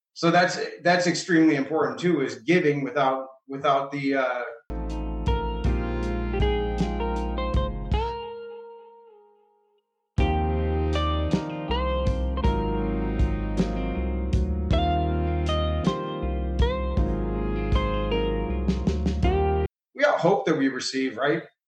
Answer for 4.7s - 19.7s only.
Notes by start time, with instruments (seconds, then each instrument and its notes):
Already playing: analog synth bass A1, grand piano F3 A3 C4 D#4 F#4 A4, clean electric guitar F3 A3 D#4 F#4 F5
4.90 clean electric guitar D#4, closed hi-hat
5.26 analog synth bass A1, clean electric guitar A3 A#4, kick, closed hi-hat
5.64 analog synth bass A#1, clean electric guitar A#2 G4, grand piano F3 G#3 C4, horn section G#3 C4 F4, kick, closed hi-hat
5.68 grand piano D#4 G4
6.02 clean electric guitar G#3, closed hi-hat
6.34 clean electric guitar G4
6.40 horn section C4 D#4 G5, clean electric guitar D#4 G#4, kick, closed hi-hat
6.77 grand piano F3 G#3 C4, clean electric guitar G#3, snare, closed hi-hat
6.82 grand piano D#4 F4
7.00 clean electric guitar A#4
7.15 clean electric guitar D#4, closed hi-hat
7.38 clean electric guitar C5
7.53 analog synth bass F#1, clean electric guitar G#3 C5, kick, closed hi-hat
7.92 clean electric guitar A#4, kick, crash
9.14 clean electric guitar G#4
10.18 analog synth bass D#2, clean electric guitar D#3 G4, grand piano F3 A#3 C4 D#4 F4, horn section A#3 C4 D#4, kick, closed hi-hat
10.28 grand piano G4
10.57 clean electric guitar F4
10.93 clean electric guitar G4 D5, closed hi-hat
11.30 analog synth bass C2, grand piano F3 A#3 C4 D#4, clean electric guitar D#4, snare, closed hi-hat
11.34 grand piano A#4
11.50 clean electric guitar F4
11.68 analog synth bass C2, clean electric guitar G4 C5
12.05 clean electric guitar C4, kick, closed hi-hat
12.37 clean electric guitar C5
12.42 analog synth bass G#1, clean electric guitar G#2 F4 A#4, horn section F#3 C4 D#4, grand piano F#3 A#3 C4, kick, closed hi-hat
12.47 grand piano D#4 F4
12.81 clean electric guitar C4
13.19 clean electric guitar F4, kick, closed hi-hat
13.56 grand piano F#3 A#3 C4 D#4, clean electric guitar A#3, snare, closed hi-hat
13.61 grand piano F4
13.76 clean electric guitar C4
13.95 analog synth bass C2, clean electric guitar F4
14.33 analog synth bass D2, clean electric guitar F#3, kick, closed hi-hat
14.70 analog synth bass D#2, clean electric guitar D#3 F4 F5, grand piano G3 A#3 C4 D#4 F4, horn section A#3 C4 F4, kick, closed hi-hat
15.09 clean electric guitar A#3
15.27 clean electric guitar C4
15.46 clean electric guitar F4 D#5, closed hi-hat
15.83 analog synth bass C2, grand piano G3 A#3 C4 D#4 G4, clean electric guitar C4 C5, snare, closed hi-hat
16.23 analog synth bass C2, clean electric guitar F4
16.59 clean electric guitar G3 C5, kick, closed hi-hat
16.97 analog synth bass G#1, clean electric guitar G#2 F4, grand piano F#3 A#3 C4 D#4 F4, horn section D#4 F4 G#4, kick, closed hi-hat
17.36 clean electric guitar A#3
17.56 clean electric guitar C4
17.72 clean electric guitar D#4 C5, kick, closed hi-hat
17.94 clean electric guitar F4
18.11 grand piano F#3 A#3 C4 D#4 F4, clean electric guitar C4 A#4
18.49 analog synth bass C2, clean electric guitar F4
18.68 snare
18.87 analog synth bass D2, clean electric guitar F#3, snare
19.06 snare
19.22 analog synth bass D#2, clean electric guitar D#3 G4, grand piano G3 A#3 C4 D#4, horn section F4 G4 A#4, kick, closed hi-hat
19.27 grand piano F4